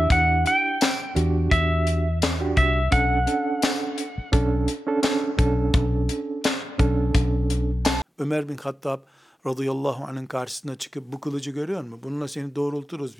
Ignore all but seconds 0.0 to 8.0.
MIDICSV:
0, 0, Header, 1, 6, 480
1, 0, Start_track
1, 0, Key_signature, 2, "minor"
1, 0, Tempo, 705053
1, 66, Time_signature, 4, 2, 24, 8
1, 5460, End_track
2, 0, Start_track
2, 0, Title_t, "Electric slide guitar"
2, 0, Program_c, 0, 29
2, 0, Note_on_c, 0, 76, 91
2, 79, Note_off_c, 0, 76, 0
2, 81, Note_on_c, 0, 78, 107
2, 319, Note_off_c, 0, 78, 0
2, 322, Note_on_c, 0, 79, 90
2, 768, Note_off_c, 0, 79, 0
2, 1031, Note_on_c, 0, 76, 101
2, 1483, Note_off_c, 0, 76, 0
2, 1752, Note_on_c, 0, 76, 91
2, 1989, Note_on_c, 0, 78, 105
2, 1998, Note_off_c, 0, 76, 0
2, 2921, Note_off_c, 0, 78, 0
2, 5460, End_track
3, 0, Start_track
3, 0, Title_t, "Reed electric piano"
3, 0, Program_c, 1, 4
3, 0, Note_on_c, 1, 62, 72
3, 0, Note_on_c, 1, 64, 63
3, 0, Note_on_c, 1, 67, 72
3, 521, Note_off_c, 1, 62, 0
3, 523, Note_off_c, 1, 64, 0
3, 525, Note_off_c, 1, 67, 0
3, 783, Note_on_c, 1, 62, 64
3, 787, Note_on_c, 1, 66, 62
3, 791, Note_on_c, 1, 67, 69
3, 1405, Note_off_c, 1, 62, 0
3, 1407, Note_off_c, 1, 66, 0
3, 1409, Note_off_c, 1, 67, 0
3, 1637, Note_on_c, 1, 62, 69
3, 1640, Note_on_c, 1, 66, 64
3, 1645, Note_on_c, 1, 67, 80
3, 1897, Note_off_c, 1, 62, 0
3, 1899, Note_off_c, 1, 66, 0
3, 1901, Note_off_c, 1, 67, 0
3, 1982, Note_on_c, 1, 61, 72
3, 1985, Note_on_c, 1, 62, 65
3, 1990, Note_on_c, 1, 69, 79
3, 2165, Note_off_c, 1, 61, 0
3, 2167, Note_off_c, 1, 62, 0
3, 2170, Note_off_c, 1, 69, 0
3, 2221, Note_on_c, 1, 61, 62
3, 2227, Note_on_c, 1, 62, 63
3, 2229, Note_on_c, 1, 69, 70
3, 2750, Note_off_c, 1, 61, 0
3, 2752, Note_off_c, 1, 62, 0
3, 2753, Note_off_c, 1, 69, 0
3, 2942, Note_on_c, 1, 61, 79
3, 2947, Note_on_c, 1, 62, 82
3, 2950, Note_on_c, 1, 69, 86
3, 3207, Note_off_c, 1, 61, 0
3, 3210, Note_off_c, 1, 62, 0
3, 3211, Note_off_c, 1, 69, 0
3, 3313, Note_on_c, 1, 61, 78
3, 3319, Note_on_c, 1, 62, 76
3, 3323, Note_on_c, 1, 69, 91
3, 3395, Note_off_c, 1, 61, 0
3, 3397, Note_off_c, 1, 62, 0
3, 3400, Note_off_c, 1, 69, 0
3, 3423, Note_on_c, 1, 61, 82
3, 3427, Note_on_c, 1, 62, 73
3, 3430, Note_on_c, 1, 69, 88
3, 3605, Note_off_c, 1, 61, 0
3, 3607, Note_off_c, 1, 62, 0
3, 3609, Note_off_c, 1, 69, 0
3, 3660, Note_on_c, 1, 61, 76
3, 3664, Note_on_c, 1, 62, 73
3, 3668, Note_on_c, 1, 69, 94
3, 4359, Note_off_c, 1, 61, 0
3, 4361, Note_off_c, 1, 62, 0
3, 4363, Note_off_c, 1, 69, 0
3, 4620, Note_on_c, 1, 61, 73
3, 4624, Note_on_c, 1, 62, 71
3, 4629, Note_on_c, 1, 69, 82
3, 5240, Note_off_c, 1, 61, 0
3, 5242, Note_off_c, 1, 62, 0
3, 5244, Note_off_c, 1, 69, 0
3, 5344, Note_on_c, 1, 81, 68
3, 5460, Note_off_c, 1, 81, 0
3, 5460, End_track
4, 0, Start_track
4, 0, Title_t, "Fingered electric bass"
4, 0, Program_c, 2, 33
4, 72, Note_on_c, 2, 40, 90
4, 293, Note_off_c, 2, 40, 0
4, 791, Note_on_c, 2, 40, 77
4, 1014, Note_off_c, 2, 40, 0
4, 1032, Note_on_c, 2, 40, 84
4, 1724, Note_off_c, 2, 40, 0
4, 1751, Note_on_c, 2, 36, 94
4, 1974, Note_off_c, 2, 36, 0
4, 1991, Note_on_c, 2, 35, 86
4, 2214, Note_off_c, 2, 35, 0
4, 2950, Note_on_c, 2, 35, 78
4, 3173, Note_off_c, 2, 35, 0
4, 3669, Note_on_c, 2, 35, 95
4, 3891, Note_off_c, 2, 35, 0
4, 3910, Note_on_c, 2, 35, 97
4, 4132, Note_off_c, 2, 35, 0
4, 4627, Note_on_c, 2, 35, 79
4, 4849, Note_off_c, 2, 35, 0
4, 4867, Note_on_c, 2, 35, 80
4, 5460, Note_off_c, 2, 35, 0
4, 5460, End_track
5, 0, Start_track
5, 0, Title_t, "Muted fingered electric bass strokes"
5, 2845, Note_on_c, 9, 29, 38
5, 2913, Note_off_c, 9, 29, 0
5, 5460, End_track
6, 0, Start_track
6, 0, Title_t, "Drums"
6, 70, Note_on_c, 9, 36, 101
6, 70, Note_on_c, 9, 42, 84
6, 138, Note_off_c, 9, 36, 0
6, 138, Note_off_c, 9, 42, 0
6, 312, Note_on_c, 9, 42, 58
6, 380, Note_off_c, 9, 42, 0
6, 552, Note_on_c, 9, 42, 78
6, 552, Note_on_c, 9, 54, 111
6, 559, Note_on_c, 9, 38, 100
6, 620, Note_off_c, 9, 42, 0
6, 620, Note_off_c, 9, 54, 0
6, 627, Note_off_c, 9, 38, 0
6, 792, Note_on_c, 9, 42, 51
6, 860, Note_off_c, 9, 42, 0
6, 1031, Note_on_c, 9, 36, 86
6, 1033, Note_on_c, 9, 42, 86
6, 1099, Note_off_c, 9, 36, 0
6, 1101, Note_off_c, 9, 42, 0
6, 1272, Note_on_c, 9, 42, 52
6, 1340, Note_off_c, 9, 42, 0
6, 1512, Note_on_c, 9, 42, 79
6, 1512, Note_on_c, 9, 54, 117
6, 1519, Note_on_c, 9, 38, 108
6, 1580, Note_off_c, 9, 42, 0
6, 1580, Note_off_c, 9, 54, 0
6, 1588, Note_off_c, 9, 38, 0
6, 1749, Note_on_c, 9, 42, 56
6, 1750, Note_on_c, 9, 36, 78
6, 1817, Note_off_c, 9, 42, 0
6, 1818, Note_off_c, 9, 36, 0
6, 1987, Note_on_c, 9, 42, 77
6, 1989, Note_on_c, 9, 36, 100
6, 2055, Note_off_c, 9, 42, 0
6, 2058, Note_off_c, 9, 36, 0
6, 2227, Note_on_c, 9, 42, 58
6, 2296, Note_off_c, 9, 42, 0
6, 2467, Note_on_c, 9, 42, 78
6, 2467, Note_on_c, 9, 54, 111
6, 2474, Note_on_c, 9, 38, 99
6, 2535, Note_off_c, 9, 42, 0
6, 2535, Note_off_c, 9, 54, 0
6, 2542, Note_off_c, 9, 38, 0
6, 2708, Note_on_c, 9, 42, 53
6, 2776, Note_off_c, 9, 42, 0
6, 2947, Note_on_c, 9, 42, 73
6, 2948, Note_on_c, 9, 36, 84
6, 3015, Note_off_c, 9, 42, 0
6, 3016, Note_off_c, 9, 36, 0
6, 3186, Note_on_c, 9, 42, 57
6, 3254, Note_off_c, 9, 42, 0
6, 3425, Note_on_c, 9, 42, 81
6, 3425, Note_on_c, 9, 54, 100
6, 3432, Note_on_c, 9, 38, 106
6, 3493, Note_off_c, 9, 42, 0
6, 3493, Note_off_c, 9, 54, 0
6, 3500, Note_off_c, 9, 38, 0
6, 3667, Note_on_c, 9, 36, 78
6, 3667, Note_on_c, 9, 42, 66
6, 3735, Note_off_c, 9, 42, 0
6, 3736, Note_off_c, 9, 36, 0
6, 3906, Note_on_c, 9, 42, 80
6, 3908, Note_on_c, 9, 36, 114
6, 3974, Note_off_c, 9, 42, 0
6, 3976, Note_off_c, 9, 36, 0
6, 4147, Note_on_c, 9, 42, 60
6, 4215, Note_off_c, 9, 42, 0
6, 4385, Note_on_c, 9, 42, 81
6, 4385, Note_on_c, 9, 54, 102
6, 4393, Note_on_c, 9, 38, 97
6, 4453, Note_off_c, 9, 42, 0
6, 4453, Note_off_c, 9, 54, 0
6, 4461, Note_off_c, 9, 38, 0
6, 4625, Note_on_c, 9, 42, 56
6, 4626, Note_on_c, 9, 36, 73
6, 4693, Note_off_c, 9, 42, 0
6, 4694, Note_off_c, 9, 36, 0
6, 4864, Note_on_c, 9, 42, 87
6, 4865, Note_on_c, 9, 36, 80
6, 4932, Note_off_c, 9, 42, 0
6, 4933, Note_off_c, 9, 36, 0
6, 5106, Note_on_c, 9, 42, 58
6, 5174, Note_off_c, 9, 42, 0
6, 5344, Note_on_c, 9, 42, 83
6, 5344, Note_on_c, 9, 54, 99
6, 5352, Note_on_c, 9, 38, 106
6, 5412, Note_off_c, 9, 42, 0
6, 5412, Note_off_c, 9, 54, 0
6, 5420, Note_off_c, 9, 38, 0
6, 5460, End_track
0, 0, End_of_file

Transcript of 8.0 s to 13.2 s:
Ömer bin Hattab radıyallahu anh'ın karşısına çıkıp bu kılıcı görüyor musun? Bununla seni doğrulturuz